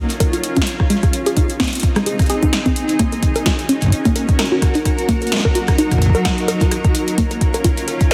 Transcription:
Already playing: C#4 F4 A#4
0.10 closed hi-hat
0.20 A#4, kick, closed hi-hat
0.33 F4, closed hi-hat
0.44 closed hi-hat
0.57 C#4, kick, closed hi-hat
0.62 snare
0.67 closed hi-hat
0.80 kick, cross-stick
0.90 G#3 C4, closed hi-hat
0.97 D#4
1.03 G#4, kick, closed hi-hat
1.13 closed hi-hat
1.26 G#4, closed hi-hat
1.37 D#4, kick, closed hi-hat
1.50 G#4, closed hi-hat
1.60 C4, kick, snare, closed hi-hat
1.62 snare, closed hi-hat
1.65 snare, closed hi-hat
1.68 snare
1.70 snare, closed hi-hat
1.75 closed hi-hat
1.80 closed hi-hat
1.83 kick, closed hi-hat
1.96 G#3, cross-stick, closed hi-hat
2.06 G#4, closed hi-hat
2.19 kick, cross-stick, closed hi-hat
2.22 closed hi-hat
2.26 closed hi-hat
2.30 G#4, closed hi-hat
2.43 D#4, kick, closed hi-hat
2.53 snare, closed hi-hat
2.66 C4, kick, closed hi-hat
2.76 C#4, closed hi-hat
2.89 F#4, closed hi-hat
2.99 A#3, kick, cross-stick, closed hi-hat
3.12 A#4, closed hi-hat
3.23 kick, closed hi-hat
3.36 A#4, closed hi-hat
3.45 F#4 A#4, kick, snare, closed hi-hat
3.59 closed hi-hat
3.69 C#4, closed hi-hat
3.82 kick, closed hi-hat
3.84 kick
3.86 kick
3.88 kick
3.90 kick, closed hi-hat
4.05 A#3, kick, closed hi-hat
4.16 A#4, closed hi-hat
4.29 kick, closed hi-hat
4.39 A#4, snare, closed hi-hat
4.45 closed hi-hat
4.52 F#4
4.62 F#3, kick, cross-stick, closed hi-hat
4.75 D#4, closed hi-hat
4.80 D#4
4.85 kick, cross-stick, closed hi-hat
4.98 closed hi-hat
5.09 A#3, kick, closed hi-hat
5.22 A#4, closed hi-hat
5.27 closed hi-hat
5.32 snare, closed hi-hat
5.36 snare, closed hi-hat
5.40 snare
5.45 A#4, kick
5.55 F#4, closed hi-hat
5.68 kick, cross-stick, closed hi-hat
5.78 D#4, closed hi-hat
5.91 kick, cross-stick, closed hi-hat
5.94 kick
5.98 kick
6.02 kick, closed hi-hat
6.06 kick
6.09 kick
6.15 A#4, closed hi-hat
6.25 F#5, kick, snare, closed hi-hat
6.38 closed hi-hat
6.48 C#4 A#4, closed hi-hat
6.61 F4, kick, closed hi-hat
6.68 F4, cross-stick, closed hi-hat
6.84 A#4, kick, closed hi-hat
6.95 closed hi-hat
7.08 closed hi-hat
7.18 A#3, kick, closed hi-hat
7.31 A#4, closed hi-hat
7.41 kick, closed hi-hat
7.54 A#4, closed hi-hat
7.64 F4, kick, closed hi-hat
7.77 closed hi-hat
7.88 A#4, closed hi-hat
8.01 kick, closed hi-hat

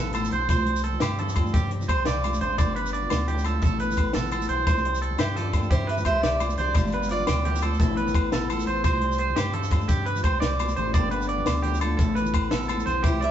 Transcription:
Already playing: A1 G2 A2 B3 C4 A4
0.06 low conga
0.13 A2 A4, closed hi-hat, high conga, low agogo, shekere
0.24 shekere
0.31 B1 C5, closed hi-hat, low conga
0.48 C2 C5, muted nylon-string guitar stroke, kick, closed hi-hat, high conga, low agogo, shekere
0.58 low conga
0.66 G3, closed hi-hat
0.76 shekere
0.83 C4 A4, closed hi-hat
0.93 high conga, low conga
1.00 G2 G4, snare, closed hi-hat, low agogo, shekere
1.18 G3 A4, closed hi-hat, low conga
1.29 shekere
1.36 C4, kick, closed hi-hat, high conga, low agogo
1.46 shekere
1.54 G2 C3 G4, kick, closed hi-hat, low conga, shekere
1.71 G3, closed hi-hat
1.81 high conga, low conga, shekere
1.88 C2 C4 C5, kick, closed hi-hat, low agogo
2.05 C2 G2 D5, snare, closed hi-hat, shekere
2.15 low conga
2.23 G3, closed hi-hat, high conga, low agogo, shekere
2.34 shekere
2.41 A1 C5, muted nylon-string guitar stroke, closed hi-hat, low conga
2.58 G1 G2 D5, kick, closed hi-hat, high conga, low conga, low agogo, shekere
2.67 low conga
2.76 B3 B4, closed hi-hat
2.86 shekere
2.93 D4 D5, closed hi-hat, low conga
3.02 high conga, low conga
3.10 D2 E2, snare, closed hi-hat, low agogo, shekere
3.20 low conga
3.28 F2 G4, closed hi-hat, low conga
3.38 low conga, shekere
3.44 G2 A4, closed hi-hat, high conga, low agogo, shekere
3.62 A1 A2 A4, kick, closed hi-hat, low conga, shekere
3.73 low conga
3.79 B3 B4, closed hi-hat, shekere
3.90 high conga, low conga, shekere
3.97 A1 C4, kick, closed hi-hat, low conga, low agogo
4.13 A1 E2 A4, snare, closed hi-hat, shekere
4.24 low conga, shekere
4.31 B3 A4, closed hi-hat, high conga, low conga, low agogo
4.42 low conga, shekere
4.49 B1 C4 C5, closed hi-hat, low conga
4.67 C2 C3 C5, kick, closed hi-hat, high conga, low agogo, shekere
4.77 low conga, shekere
4.85 G3, closed hi-hat
4.95 shekere
5.02 C4 A4, closed hi-hat
5.11 high conga, low conga
5.18 G2 E4 G4 C5, snare, closed hi-hat, low agogo, shekere
5.36 G3 F4 A4 D5, closed hi-hat, low conga
5.53 C4, kick, snare, closed hi-hat, high conga, low agogo
5.63 shekere
5.70 G2 C3 E4 G4 C5, kick, closed hi-hat, low conga, shekere
5.87 G3 G4 B4 E5, closed hi-hat
5.97 high conga, low conga, shekere
6.05 C2 G4 C5 E5, kick, closed hi-hat, low agogo
6.23 C2 G2 D5, snare, closed hi-hat, shekere
6.32 low conga
6.40 G3, closed hi-hat, high conga, low agogo, shekere
6.50 shekere
6.57 C2 C4 G4 C5 D5, closed hi-hat, low conga
6.74 G1 G2, muted clean electric guitar stroke, kick, closed hi-hat, high conga, low agogo, shekere
6.85 low conga, shekere
6.92 B3 B4, closed hi-hat
7.03 shekere
7.09 F4 D5, closed hi-hat
7.20 high conga, low conga
7.27 D2 E2 B4 G5, snare, closed hi-hat, low agogo, shekere
7.44 F2 G4, closed hi-hat, low conga
7.55 shekere
7.62 A4, muted nylon-string guitar stroke, closed hi-hat, high conga, low agogo
7.74 shekere
7.80 A1 A2 E3 B3 C4 E4 A4, kick, closed hi-hat, low conga, shekere
7.97 B3 B4, closed hi-hat
8.07 high conga, low conga, shekere
8.14 A1 C4, kick, closed hi-hat, low agogo
8.32 A1 E2 A4, snare, closed hi-hat, shekere
8.41 low conga
8.50 B3 A4, closed hi-hat, high conga, low agogo, shekere
8.59 shekere
8.66 A1 C5, muted nylon-string guitar stroke, closed hi-hat
8.83 C2 C3 C5, kick, closed hi-hat, high conga, low agogo, shekere
8.93 low conga
9.01 G3, closed hi-hat
9.12 shekere
9.18 C4 C5, closed hi-hat
9.28 high conga, low conga
9.36 G2 G4, snare, closed hi-hat, low agogo, shekere
9.53 G3 A4, closed hi-hat, low conga
9.63 shekere
9.70 C4, kick, snare, closed hi-hat, high conga, low agogo
9.81 shekere
9.88 G2 C3 G4, kick, closed hi-hat, low conga, shekere
10.06 G3 B4, closed hi-hat
10.16 high conga, low conga, shekere
10.24 C2 C4 C5, kick, closed hi-hat, low agogo
10.40 C2 C3 D5, snare, closed hi-hat, shekere
10.51 low conga
10.59 B2, closed hi-hat, high conga, low agogo, shekere
10.68 shekere
10.76 A1 A2 C5, closed hi-hat, low conga
10.94 G1 G2 D3 B3 D4 G4 D5, kick, closed hi-hat, high conga, low conga, low agogo, shekere
11.03 low conga
11.11 B3 B4, closed hi-hat
11.21 shekere
11.29 D4 D5, closed hi-hat
11.38 high conga, low conga
11.46 D2 E2, snare, closed hi-hat, low agogo, shekere
11.56 low conga
11.63 F2 G4, closed hi-hat, low conga, shekere
11.74 shekere
11.81 G2 A4, closed hi-hat, high conga, low agogo
11.97 A1 A2 A4, kick, closed hi-hat, low conga, shekere
12.15 B3 B4, closed hi-hat, shekere
12.25 high conga, low conga, shekere
12.33 A1 C4, kick, closed hi-hat, low agogo
12.43 low conga
12.51 A1 E2 A4, snare, closed hi-hat, low conga, shekere
12.61 low conga, shekere
12.68 B3 A4, closed hi-hat, high conga, low conga, low agogo, shekere
12.80 shekere
12.86 B1 C4 C5, closed hi-hat, low conga, shekere
12.95 low conga
13.03 C2 C3 E3 G3 C4 E4 G4 C5, kick, closed hi-hat, high conga, low agogo, shekere
13.07 E4
13.13 low conga
13.21 C4 G4 D5 E5, closed hi-hat

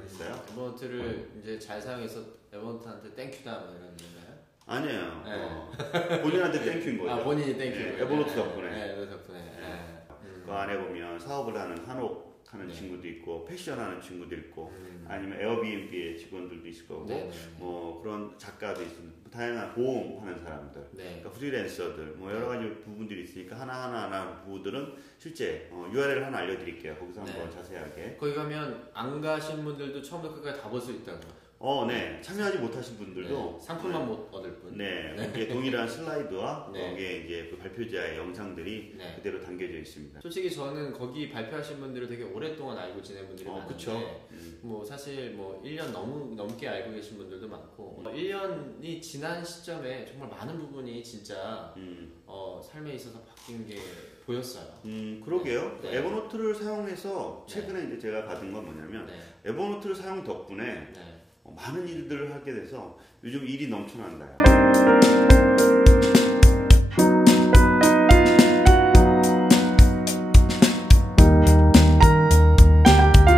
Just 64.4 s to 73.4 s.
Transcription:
Already playing: G3 A#3 D4 D#4 G4 D5 D#5 G5
64.44 G3 A#3 C4 D#4 C5, kick, closed hi-hat
64.74 closed hi-hat
64.87 A#3 A#4
65.02 snare, closed hi-hat
65.29 C4 C5, kick, closed hi-hat
65.58 A#3 A#4, closed hi-hat
65.86 kick, closed hi-hat
66.01 snare
66.15 snare, closed hi-hat
66.43 kick, closed hi-hat
66.70 kick, closed hi-hat
66.97 F#3 B3 D#4, closed hi-hat
67.27 snare, closed hi-hat
67.53 B3 B4, kick, closed hi-hat
67.81 D#4 D#5, closed hi-hat
68.09 F4 F5, kick, closed hi-hat
68.25 snare
68.39 snare, closed hi-hat
68.65 F#4 F#5, kick, closed hi-hat
68.94 F#3 B3 D#4, kick, closed hi-hat
69.23 closed hi-hat
69.50 snare, closed hi-hat
69.79 kick, closed hi-hat
70.07 closed hi-hat
70.34 kick, closed hi-hat
70.49 snare
70.62 snare, closed hi-hat
70.90 kick, closed hi-hat
71.18 D#2 G3 A#3 D#4, kick, closed hi-hat
71.46 D#2, closed hi-hat
71.74 D#2, snare, closed hi-hat
72.01 D#3 A#4 A#5, kick, closed hi-hat
72.30 D#2, closed hi-hat
72.58 D#2, kick, closed hi-hat
72.85 D2 G4 G5, snare, closed hi-hat
72.99 G4 G5
73.14 D2, kick, closed hi-hat
73.27 F4 F5, closed hi-hat

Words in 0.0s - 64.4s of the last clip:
했어요. 에버노트를 이제 잘 사용해서 에버노트한테 thank you다 뭐 이런 건가요? 아니에요. 네. 어, 본인한테 thank you인 거죠. 아, 본인이 thank you. 네, 에버노트 덕분에. 네, 에버노트 덕분에. 네. 음. 그 안에 보면 사업을 하는 한옥 하는 네. 친구도 있고 패션 하는 친구도 있고 음. 아니면 에어비앤비의 직원들도 있을 거고 네, 네. 뭐 그런 작가도 있습니다. 다양한 보험 하는 사람들 네. 그러니까 프리랜서들 뭐 여러 가지 부분들이 있으니까 하나 하나 하나 부분들은 실제 어, URL 하나 알려드릴게요. 거기서 한번 네. 자세하게 거기 가면 안 가신 분들도 처음부터 끝까지 다 볼 수 있다고요. 어, 네 참여하지 못하신 분들도 네, 상품만 못 얻을 뿐. 네, 거기에 동일한 슬라이드와 네. 거기에 이제 그 발표자의 영상들이 네. 그대로 담겨져 있습니다. 솔직히 저는 거기 발표하신 분들을 되게 오랫동안 알고 지낸 분들이 어, 많은데 그쵸. 음. 뭐 사실 뭐 1년 넘, 넘게 알고 계신 분들도 많고 1년이 지난 시점에 정말 많은 부분이 진짜 음. 어, 삶에 있어서 바뀐 게 보였어요. 음, 그러게요. 네. 에버노트를 사용해서 최근에 이제 제가 받은 건 뭐냐면 네. 에버노트를 사용 덕분에 네. 어, 많은 일들을 하게 돼서 요즘 일이 넘쳐난다요.